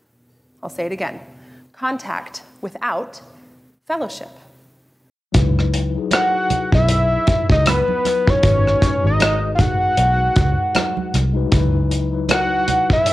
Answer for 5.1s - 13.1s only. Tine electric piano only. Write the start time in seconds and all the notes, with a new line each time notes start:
5.32 F#3 D#4 E4
5.36 B4
5.94 F#3 D#4 E4
5.98 G#4
8.24 F#3 D#4 E4
8.29 B4
8.41 G#3 D#4 F#4
8.45 B4
9.02 G#3 D#4 F#4 G#4
11.33 G#3 D#4 F#4 B4
11.49 F#3 D#4 E4
11.53 B4
12.11 F#3 D#4 E4 B4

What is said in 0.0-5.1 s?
I'll say it again contact without fellowship.